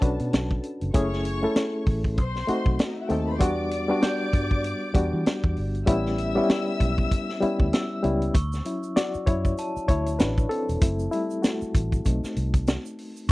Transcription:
Already playing: reed electric piano F#4 A4, string section A4 A5
0.00 fingered electric bass B1, reed electric piano C#4 D4 F#4 B4, kick, closed hi-hat
0.20 fingered electric bass B2, closed hi-hat
0.33 fingered electric bass B1, snare, closed hi-hat
0.51 kick
0.63 closed hi-hat
0.81 fingered electric bass F#1, closed hi-hat
0.94 fingered electric bass F#1, reed electric piano A3 C#4 E4 G#4, string section C#5 C#6, kick, closed hi-hat
1.13 snare
1.25 closed hi-hat
1.42 reed electric piano A3 C#4 E4 A4
1.56 snare, closed hi-hat
1.86 fingered electric bass A1, kick, open hi-hat
2.04 kick
2.18 fingered electric bass B1, string section C5 C6, kick, closed hi-hat
2.35 snare
2.47 reed electric piano A3 C4 D#4 F#4, muted fingered electric bass stroke, closed hi-hat
2.66 fingered electric bass B1, kick
2.79 snare, closed hi-hat
2.88 string section D#4 D#5
2.97 string section E4 E5
3.04 string section F#4 F#5
3.09 fingered electric bass D#2, reed electric piano A3 C4 D#4 A4, string section G4 G5, closed hi-hat
3.19 string section A4 A5
3.28 string section B4 B5
3.34 string section C5 C6
3.39 fingered electric bass E2, reed electric piano G3 B3 D4 F#4, string section D5 D6, kick, closed hi-hat
3.71 closed hi-hat
3.88 reed electric piano G3 B3 D4 F#4
4.02 glockenspiel G6, snare, closed hi-hat
4.33 fingered electric bass G2, kick, closed hi-hat
4.51 kick
4.64 closed hi-hat
4.94 fingered electric bass E2, reed electric piano G3 B3 D4 F#4, kick, closed hi-hat
5.13 fingered electric bass E3
5.26 snare, closed hi-hat
5.44 fingered electric bass E2, kick
5.57 fingered electric bass G1, open hi-hat
5.75 closed hi-hat
5.86 fingered electric bass A1, reed electric piano G3 B3 C#4 E4, string section E5 E6, kick, closed hi-hat
6.06 snare
6.18 closed hi-hat
6.35 reed electric piano G3 B3 C#4 E4
6.50 snare, closed hi-hat
6.80 fingered electric bass B1, kick, closed hi-hat
6.98 kick
7.11 kick, closed hi-hat
7.29 snare
7.41 reed electric piano G3 B3 C#4 E4, muted fingered electric bass stroke, closed hi-hat
7.60 fingered electric bass D2, kick
7.73 glockenspiel E6, snare, closed hi-hat
8.03 fingered electric bass C#2, reed electric piano G3 B3 C#4 E4, closed hi-hat
8.22 closed hi-hat
8.34 fingered electric bass D2, glockenspiel C#6, kick, closed hi-hat, shaker
8.52 snare, shaker
8.65 reed electric piano F#3 C#4 E4, closed hi-hat, shaker
8.83 shaker
8.96 reed electric piano F#4 D5, snare, closed hi-hat, shaker
9.14 muted fingered electric bass stroke, shaker
9.26 fingered electric bass F#2, reed electric piano E4 C#5, kick, closed hi-hat, shaker
9.45 kick, shaker
9.58 glockenspiel A5, closed hi-hat, shaker
9.77 muted fingered electric bass stroke, shaker
9.88 fingered electric bass D2, reed electric piano E4 C#5, kick, closed hi-hat, shaker
10.06 closed hi-hat, shaker
10.19 fingered electric bass A1, reed electric piano D4 B4, snare, closed hi-hat, shaker
10.38 kick, shaker
10.49 reed electric piano C4 A4, closed hi-hat
10.69 fingered electric bass E1, closed hi-hat, shaker
10.81 fingered electric bass F#1, reed electric piano A3 C4 E4, kick, closed hi-hat, shaker
10.99 shaker
11.11 reed electric piano G3 E4, closed hi-hat, shaker
11.30 shaker
11.42 reed electric piano A3 F#4, snare, closed hi-hat, shaker
11.61 muted fingered electric bass stroke, shaker
11.75 fingered electric bass A1, kick, closed hi-hat, shaker
11.92 kick, shaker
12.05 fingered electric bass B1, reed electric piano A3 C4 D#4, kick, closed hi-hat, shaker
12.23 muted fingered electric bass stroke, snare, shaker
12.37 fingered electric bass C2, closed hi-hat, shaker
12.54 kick, closed hi-hat, shaker
12.67 snare, closed hi-hat, shaker
12.86 shaker
12.99 open hi-hat
13.16 shaker

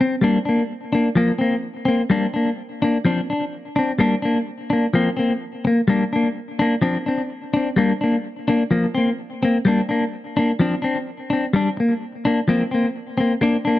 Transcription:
0.01 clean electric guitar C4
0.21 clean electric guitar G3 A#3 D4
0.45 clean electric guitar A#3 D4
0.93 clean electric guitar A#3 D4
1.15 clean electric guitar F3 A#3, muted clean electric guitar stroke
1.39 clean electric guitar A#3 C4
1.85 clean electric guitar A#3 C4
2.10 clean electric guitar G3 A#3 D4
2.34 clean electric guitar A#3 D4
2.82 clean electric guitar A#3 D4
3.05 clean electric guitar F3 C4 D4
3.30 clean electric guitar D4, muted clean electric guitar stroke
3.76 clean electric guitar C4 D4
3.99 clean electric guitar G3 A#3 D4
4.22 clean electric guitar A#3 D4
4.70 clean electric guitar A#3 D4
4.94 clean electric guitar F3 A#3 C4
5.17 clean electric guitar A#3 C4
5.65 clean electric guitar A#3, muted clean electric guitar stroke
5.88 clean electric guitar G3 A#3 D4
6.13 clean electric guitar A#3 D4
6.59 clean electric guitar A#3 D4
6.82 clean electric guitar F3 C4 D4
7.06 clean electric guitar C4 D4
7.54 clean electric guitar C4 D4
7.76 clean electric guitar G3 A#3 D4
8.01 clean electric guitar A#3 D4
8.48 clean electric guitar A#3 D4
8.71 clean electric guitar F3 A#3, muted clean electric guitar stroke
8.95 clean electric guitar A#3 C4
9.43 clean electric guitar A#3 C4
9.65 clean electric guitar G3 A#3 D4
9.89 clean electric guitar A#3 D4
10.37 clean electric guitar A#3 D4
10.59 clean electric guitar F3 C4 D4
10.82 clean electric guitar C4 D4
11.30 clean electric guitar C4 D4
11.53 clean electric guitar G3 D4, muted clean electric guitar stroke
11.77 clean electric guitar A#3, muted clean electric guitar stroke
12.25 clean electric guitar A#3 D4
12.48 clean electric guitar F3 A#3 C4
12.71 clean electric guitar A#3 C4
13.18 clean electric guitar A#3 C4
13.41 clean electric guitar A#3 D4, muted clean electric guitar stroke
13.65 clean electric guitar A#3 D4

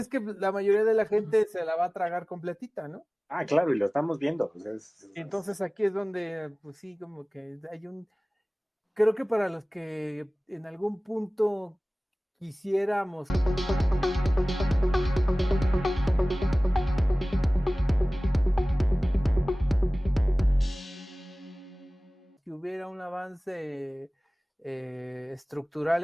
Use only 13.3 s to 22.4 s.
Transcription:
Already playing: synth drone F#3 C#4
13.35 synth arpeggio sound F#3, kick, closed hi-hat, tambourine
13.46 808-style bass F#1, synth arpeggio sound F#3, tambourine
13.57 synth arpeggio sound F#3, open hi-hat, tambourine
13.69 808-style bass F#1, synth arpeggio sound G3, closed hi-hat, tambourine
13.80 kick, closed hi-hat, tambourine
13.92 808-style bass F#1, synth arpeggio sound F#3, tambourine
14.03 synth arpeggio sound F#4, open hi-hat, tambourine
14.14 808-style bass F#1, closed hi-hat, tambourine
14.26 synth arpeggio sound F#3, kick, closed hi-hat, tambourine
14.37 808-style bass F#1, synth arpeggio sound F#3, tambourine
14.48 synth arpeggio sound F#3, open hi-hat, tambourine
14.60 808-style bass F#1, synth arpeggio sound G3, closed hi-hat, tambourine
14.71 kick, closed hi-hat, tambourine
14.83 synth arpeggio sound F#3, tambourine
14.94 808-style bass F#1, synth arpeggio sound F#4, open hi-hat, tambourine
15.05 808-style bass F#1, closed hi-hat, tambourine
15.16 synth arpeggio sound F#3, kick, closed hi-hat, tambourine
15.28 808-style bass F#1, synth arpeggio sound F#3, tambourine
15.39 synth arpeggio sound F#3, kick, open hi-hat, tambourine
15.51 808-style bass F#1, synth arpeggio sound G3, closed hi-hat, tambourine
15.62 kick, closed hi-hat, tambourine
15.73 808-style bass F#1, synth arpeggio sound F#3, tambourine
15.85 synth arpeggio sound F#4, open hi-hat, tambourine
15.96 808-style bass F#1, open hi-hat, tambourine
16.07 synth arpeggio sound F#3, kick, closed hi-hat, tambourine
16.19 808-style bass F#1, synth arpeggio sound F#3, tambourine
16.30 synth arpeggio sound F#3, open hi-hat, tambourine
16.42 808-style bass F#1, synth arpeggio sound G3, closed hi-hat, tambourine
16.53 kick, closed hi-hat, tambourine
16.64 synth arpeggio sound F#3, tambourine
16.76 808-style bass F#1, synth arpeggio sound F#4, open hi-hat, tambourine
16.87 808-style bass F#1, closed hi-hat, tambourine
16.98 synth arpeggio sound F#3, kick, closed hi-hat, tambourine
17.10 808-style bass F#1, synth arpeggio sound F#3, tambourine
17.21 synth arpeggio sound F#3, open hi-hat, tambourine
17.33 808-style bass F#1, synth arpeggio sound G3, closed hi-hat, tambourine
17.44 kick, closed hi-hat, tambourine
17.55 808-style bass F#1, synth arpeggio sound F#3, tambourine
17.67 synth arpeggio sound F#4, open hi-hat, tambourine
17.78 808-style bass F#1, closed hi-hat, tambourine
17.89 synth arpeggio sound F#3, kick, closed hi-hat, tambourine
18.01 808-style bass F#1, synth arpeggio sound F#3, tambourine
18.12 synth arpeggio sound F#3, open hi-hat, tambourine
18.23 808-style bass F#1, synth arpeggio sound G3, closed hi-hat, tambourine
18.35 kick, closed hi-hat, tambourine
18.46 synth arpeggio sound F#3, tambourine
18.57 808-style bass F#1, synth arpeggio sound F#4, open hi-hat, tambourine
18.69 808-style bass F#1, closed hi-hat, tambourine
18.80 synth arpeggio sound F#3, kick, closed hi-hat, tambourine
18.92 808-style bass F#1, synth arpeggio sound F#3, tambourine
19.03 synth arpeggio sound F#3, kick, open hi-hat, tambourine
19.14 808-style bass F#1, synth arpeggio sound G3, closed hi-hat, tambourine
19.26 kick, closed hi-hat, tambourine
19.37 808-style bass F#1, synth arpeggio sound F#3, tambourine
19.48 synth arpeggio sound F#4, open hi-hat, tambourine
19.60 808-style bass F#1, open hi-hat, tambourine
19.71 synth arpeggio sound F#3, kick, closed hi-hat, tambourine
19.83 808-style bass F#1, synth arpeggio sound F#3, tambourine
19.94 synth arpeggio sound F#3, open hi-hat, tambourine
20.05 808-style bass F#1, synth arpeggio sound G3, closed hi-hat, tambourine
20.17 kick, closed hi-hat, tambourine
20.28 synth arpeggio sound F#3, tambourine
20.39 808-style bass F#1, synth arpeggio sound F#3, kick, crash

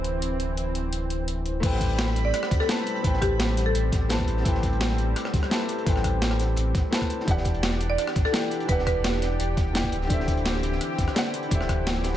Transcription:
Already playing: sub bass D1, grand piano D3 D4 E4 G4 C5, analog synth pad E3 C4
0.04 closed hi-hat
0.22 closed hi-hat
0.40 closed hi-hat
0.57 closed hi-hat
0.75 closed hi-hat
0.93 closed hi-hat
1.10 closed hi-hat
1.28 closed hi-hat
1.46 closed hi-hat
1.60 sub bass A1, analog synth pad G3 C4 B5, grand piano A3 E4 B4, kick, closed hi-hat, crash
1.65 grand piano C5 G5
1.72 snare
1.80 kick, snare, closed hi-hat
1.90 closed hi-hat
1.99 snare, closed hi-hat
2.08 snare
2.16 closed hi-hat
2.25 marimba D5
2.34 cross-stick, closed hi-hat
2.43 cross-stick, snare
2.51 sub bass D2, kick, snare, closed hi-hat
2.60 marimba A4, cross-stick, snare
2.67 grand piano A3 E4 B4 C5 A5, snare, closed hi-hat
2.87 closed hi-hat
2.96 closed hi-hat
3.01 sub bass A1, grand piano A3 E4 B4, kick, closed hi-hat
3.06 grand piano C5 G5
3.13 snare
3.22 marimba G4, kick, cross-stick, closed hi-hat
3.39 snare, closed hi-hat
3.49 snare
3.57 snare, closed hi-hat
3.66 marimba A4
3.75 sub bass A1, closed hi-hat
3.92 sub bass A1, kick, snare, closed hi-hat
4.09 grand piano A3 E4 B4 C5 A5, snare, closed hi-hat
4.19 kick
4.28 sub bass A1, closed hi-hat
4.37 snare
4.42 sub bass A1, grand piano A3 E4 B4, kick, closed hi-hat
4.47 grand piano C5 G5
4.54 snare
4.63 kick, snare, closed hi-hat
4.73 closed hi-hat
4.81 snare, closed hi-hat
4.90 snare
4.98 closed hi-hat
5.16 cross-stick, closed hi-hat
5.25 cross-stick, snare
5.34 sub bass D2, kick, snare, closed hi-hat
5.43 cross-stick, snare
5.50 grand piano A3 E4 B4 C5 A5, snare, closed hi-hat
5.68 closed hi-hat
5.78 closed hi-hat
5.84 sub bass A1, grand piano A3 E4 B4, kick, closed hi-hat
5.88 grand piano C5 G5
5.96 cross-stick, snare
6.04 kick, cross-stick, closed hi-hat
6.22 snare, closed hi-hat
6.31 cross-stick, snare
6.40 snare, closed hi-hat
6.56 sub bass A1, closed hi-hat
6.75 sub bass A1, kick, snare, closed hi-hat
6.91 grand piano A3 E4 B4 C5 A5, snare, closed hi-hat
7.01 kick, cross-stick
7.10 closed hi-hat
7.20 snare
7.25 sub bass E1, grand piano E3 E4 G4, analog synth pad D4 G4, kick, closed hi-hat
7.29 grand piano D5 F#5
7.37 snare
7.45 kick, snare, closed hi-hat
7.54 closed hi-hat
7.63 snare, closed hi-hat
7.72 snare
7.80 closed hi-hat
7.90 marimba D5
7.98 cross-stick, closed hi-hat
8.07 cross-stick, snare
8.15 sub bass A1, kick, snare, closed hi-hat
8.25 marimba A4, cross-stick, snare
8.32 grand piano E3 E4 G4 D5 G5, snare, closed hi-hat
8.51 closed hi-hat
8.60 closed hi-hat
8.66 sub bass E1, grand piano E3 E4 G4, marimba B4, kick, closed hi-hat
8.70 grand piano D5 F#5
8.79 snare
8.87 marimba B4, kick, cross-stick, closed hi-hat
9.04 snare, closed hi-hat
9.14 snare
9.22 snare, closed hi-hat
9.40 sub bass E1, closed hi-hat
9.57 sub bass E1, kick, snare, closed hi-hat
9.73 grand piano E3 E4 G4 D5 G5, snare, closed hi-hat
9.84 kick
9.92 sub bass D1, analog synth pad E3 C4, closed hi-hat
10.02 snare
10.07 sub bass D1, grand piano D3 D4 G4, kick, closed hi-hat
10.12 grand piano C5 E5
10.20 snare
10.28 kick, snare, closed hi-hat
10.37 closed hi-hat
10.46 snare, closed hi-hat
10.54 snare
10.63 closed hi-hat
10.72 snare
10.81 cross-stick, closed hi-hat
10.98 sub bass G1, kick, snare, closed hi-hat
11.08 cross-stick, snare
11.15 grand piano D3 D4 G4 C5 F#5, snare, closed hi-hat
11.34 closed hi-hat
11.43 closed hi-hat
11.49 sub bass D1, grand piano D3 D4 G4, kick, closed hi-hat
11.53 grand piano C5 E5
11.60 cross-stick, snare
11.69 kick, cross-stick, closed hi-hat
11.87 snare, closed hi-hat
11.96 snare
12.04 snare, closed hi-hat
12.13 snare

